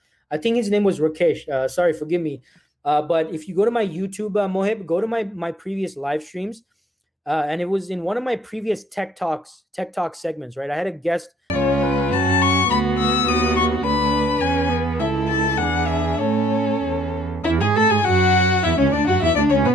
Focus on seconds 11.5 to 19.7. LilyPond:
<<
  \new Staff \with { instrumentName = "Violin" } { \time 2/4 \key a \major \tempo 4 = 103 cis''8 b'8 a''8 cis'''8 | b''8 e'''8 dis'''8 cis'''8 | b''4 gis''8 r8 | e''8 a''8 fis''8 e''8 |
cis''4. r8 | e''16 gis''16 a''16 gis''16 fis''4 | e''16 cis''16 d''16 fis''16 e''16 d''16 cis''16 b'16 | }
  \new Staff \with { instrumentName = "Violin" } { \time 2/4 \key a \major eis'4 fis'4 | fis'4 fis'4 | b'2 | a'4 gis'4 |
a'4. r8 | e'16 gis'16 a'16 gis'16 fis'4 | e'16 cis'16 d'16 fis'16 e'16 d'16 cis'16 b16 | }
  \new Staff \with { instrumentName = "Viola" } { \time 2/4 \key a \major cis'4 cis'4 | b2 | d'4 cis'8 b8 | e'4 d'4 |
cis'4. r8 | e'16 gis'16 a'16 gis'16 fis'4 | e'16 cis'16 d'16 fis'16 e'16 d'16 cis'16 b16 | }
  \new Staff \with { instrumentName = "Cello" } { \clef bass \time 2/4 \key a \major cis,4 fis,4 | d,4 dis,4 | d,4 e,4 | cis,4 e,4 |
a,4 e,4 | e,16 gis,16 a,16 gis,16 fis,4 | e,16 cis,16 d,16 fis,16 e,16 d,16 cis,16 b,16 | }
>>